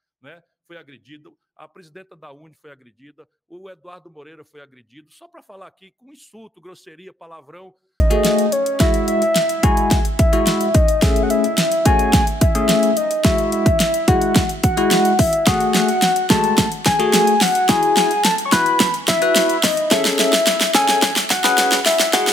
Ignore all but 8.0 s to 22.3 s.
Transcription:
Already playing: soft synth lead D#5
8.10 tine electric piano A3 F#4 G#4, closed hi-hat
8.24 snare, closed hi-hat
8.38 closed hi-hat
8.52 soft synth lead C#5, closed hi-hat
8.66 closed hi-hat
8.80 tine electric piano G#3 E4 F#4, soft synth lead E5, kick, snare, closed hi-hat
8.94 closed hi-hat
9.08 soft synth lead E5, closed hi-hat
9.22 closed hi-hat
9.36 snare, closed hi-hat
9.49 closed hi-hat
9.63 tine electric piano G#3 E4 F#4, soft synth lead G#5, kick, closed hi-hat
9.77 closed hi-hat
9.91 kick, snare, closed hi-hat
10.05 closed hi-hat
10.19 soft synth lead E5, kick, closed hi-hat
10.33 tine electric piano G#3 E4 F#4, closed hi-hat
10.47 snare, closed hi-hat
10.61 closed hi-hat
10.74 soft synth lead D#5, kick, closed hi-hat
10.88 closed hi-hat
11.02 tine electric piano A3 C#4 G#4, soft synth lead E5, kick, snare, closed hi-hat
11.16 closed hi-hat
11.23 soft synth lead F#5
11.30 soft synth lead E5, closed hi-hat
11.44 closed hi-hat
11.58 snare, closed hi-hat
11.72 closed hi-hat
11.85 tine electric piano A3 C#4 F#4, soft synth lead G#5, kick, closed hi-hat
11.99 closed hi-hat
12.13 kick, snare, closed hi-hat
12.27 closed hi-hat
12.41 soft synth lead E5, kick, closed hi-hat
12.55 tine electric piano A3 C#4 G#4, closed hi-hat
12.69 snare, closed hi-hat
12.83 closed hi-hat
12.97 soft synth lead D#5, closed hi-hat
13.11 closed hi-hat
13.24 tine electric piano G#3 E4 F#4, soft synth lead E5, kick, snare, closed hi-hat
13.38 closed hi-hat
13.52 soft synth lead E5, closed hi-hat
13.66 kick, closed hi-hat
13.80 soft synth lead E5, snare, closed hi-hat
13.94 closed hi-hat
14.08 tine electric piano G#3 E4 F#4, soft synth lead F#5, kick, closed hi-hat
14.21 closed hi-hat
14.36 kick, snare, closed hi-hat
14.49 closed hi-hat
14.63 soft synth lead F#5, kick, closed hi-hat
14.77 tine electric piano G#3 E4 F#4, closed hi-hat
14.91 snare, closed hi-hat
15.05 closed hi-hat
15.19 soft synth lead E5, kick, open hi-hat
15.33 closed hi-hat
15.46 tine electric piano A3 F#4 G#4, soft synth lead F#5, kick, snare, closed hi-hat
15.60 closed hi-hat
15.74 soft synth lead F#5, snare, closed hi-hat
15.88 closed hi-hat
16.02 snare, closed hi-hat
16.16 closed hi-hat
16.30 tine electric piano G#3 A3 F#4, soft synth lead A5, kick, snare, closed hi-hat
16.44 closed hi-hat
16.58 kick, snare, closed hi-hat
16.72 closed hi-hat
16.86 soft synth lead G#5, kick, snare, closed hi-hat
16.99 tine electric piano A3 F#4 G#4, closed hi-hat
17.13 snare, closed hi-hat
17.27 closed hi-hat
17.41 soft synth lead F#5, snare, open hi-hat
17.55 closed hi-hat
17.69 tine electric piano E4 F#4 G#4, soft synth lead G#5, kick, snare, closed hi-hat
17.83 closed hi-hat
17.97 soft synth lead G#5, snare, closed hi-hat
18.11 closed hi-hat
18.25 soft synth lead A5, snare, closed hi-hat
18.38 closed hi-hat
18.45 soft synth lead C#6
18.52 tine electric piano E4 F#4 B4, soft synth lead B5, kick, snare, closed hi-hat
18.66 closed hi-hat
18.80 kick, snare, closed hi-hat
18.94 closed hi-hat
19.08 soft synth lead E5, kick, snare, closed hi-hat
19.21 tine electric piano E4 F#4 B4, closed hi-hat
19.36 snare, closed hi-hat
19.50 closed hi-hat
19.63 soft synth lead D#5, kick, snare, open hi-hat
19.77 closed hi-hat
19.91 tine electric piano C#4 G#4 A4, soft synth lead E5, kick, snare, closed hi-hat
20.05 snare, closed hi-hat
20.19 soft synth lead E5, snare, closed hi-hat
20.33 snare, closed hi-hat
20.47 snare, closed hi-hat
20.61 snare, closed hi-hat
20.74 tine electric piano C#4 G#4 A4, soft synth lead G#5, kick, snare, closed hi-hat
20.88 snare, closed hi-hat
21.02 kick, snare, closed hi-hat
21.16 snare, closed hi-hat
21.30 soft synth lead F#5, kick, snare, closed hi-hat
21.44 tine electric piano C#4 G#4 B4, snare, closed hi-hat
21.58 snare, closed hi-hat
21.72 snare, closed hi-hat
21.86 soft synth lead E5, snare, open hi-hat
21.99 snare, closed hi-hat
22.13 tine electric piano G#3 E4 F#4 G#4, soft synth lead F#5, kick, snare, closed hi-hat
22.27 snare, closed hi-hat

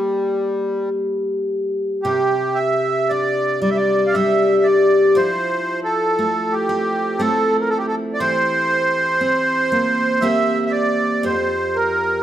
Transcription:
Already playing: accordion G3, steel-string acoustic guitar G3 A#3 G4
2.03 steel-string acoustic guitar C3 G4, accordion G4
2.55 accordion E5
3.09 steel-string acoustic guitar D4, accordion D5
3.62 steel-string acoustic guitar G3, accordion D5
3.70 accordion E5
3.76 accordion D5
4.07 accordion F5
4.13 steel-string acoustic guitar G3 D4 G4, accordion E5
4.63 accordion D5
5.15 steel-string acoustic guitar F3 E4, accordion C5
5.84 accordion A4
6.19 steel-string acoustic guitar A3
6.52 accordion G4
6.69 steel-string acoustic guitar C4
7.18 steel-string acoustic guitar A3 C4 E4, accordion A4
7.61 accordion A#4
7.70 accordion A4
7.78 accordion G4
7.88 accordion A4
8.14 accordion D5
8.20 steel-string acoustic guitar E3 G4, accordion C5
9.21 steel-string acoustic guitar C4
9.72 steel-string acoustic guitar A#3
10.21 steel-string acoustic guitar A#3 C4 G4, accordion E5
10.66 accordion E5
10.72 accordion D5
11.23 steel-string acoustic guitar F2 G4, accordion C5
11.75 accordion A#4

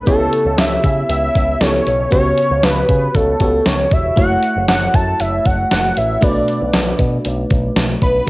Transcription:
0.06 picked electric bass C#2, fm electric piano C#3 B3 E4 G4 C#5, analog synth lead A4, kick, closed hi-hat
0.33 closed hi-hat
0.45 picked electric bass C#2
0.58 picked electric bass C#2, analog synth lead E5, snare, closed hi-hat
0.84 picked electric bass C#3, kick, closed hi-hat
1.09 picked electric bass C#2, analog synth lead E5, closed hi-hat
1.35 picked electric bass C#2, kick, closed hi-hat
1.60 picked electric bass C#2, fm electric piano B3 E4 G4 A4, analog synth lead C#5, snare, closed hi-hat
1.87 picked electric bass B1, closed hi-hat
2.11 picked electric bass C#2, fm electric piano C#3 B3 F#4 G4 C#5, analog synth lead C#5, kick, closed hi-hat
2.38 closed hi-hat
2.51 picked electric bass C#2
2.63 picked electric bass C#2, analog synth lead B4, snare, closed hi-hat
2.89 picked electric bass C#3, kick, closed hi-hat
3.15 picked electric bass C#2, analog synth lead A4, kick, closed hi-hat
3.40 picked electric bass C#2, fm electric piano B3 F#4 G4 C#5, kick, closed hi-hat
3.66 picked electric bass C#2, analog synth lead C#5, snare, closed hi-hat
3.92 picked electric bass E1, analog synth lead E5, kick, closed hi-hat
4.16 picked electric bass F#1, fm electric piano A3 E4 F#4 C#5, analog synth lead F#5, kick, closed hi-hat
4.43 closed hi-hat
4.56 picked electric bass F#1
4.68 picked electric bass F#1, analog synth lead F#5, snare, closed hi-hat
4.94 picked electric bass F#2, analog synth lead A5, kick, closed hi-hat
5.20 picked electric bass F#1, analog synth lead E5, closed hi-hat
5.45 picked electric bass F#1, analog synth lead F#5, kick, closed hi-hat
5.71 picked electric bass F#1, analog synth lead F#5, snare, closed hi-hat
5.97 picked electric bass A1, analog synth lead E5, closed hi-hat
6.21 picked electric bass B1, fm electric piano B2 A3 D4 F#4 B4, analog synth lead D5, kick, closed hi-hat
6.48 closed hi-hat
6.62 picked electric bass B1
6.74 picked electric bass B1, snare, closed hi-hat
6.99 picked electric bass B2, kick, closed hi-hat
7.25 picked electric bass B1, closed hi-hat
7.50 picked electric bass B1, kick, closed hi-hat
7.76 picked electric bass B1, snare, closed hi-hat
8.02 picked electric bass B1, analog synth lead B4, kick, closed hi-hat
8.27 fm electric piano G3

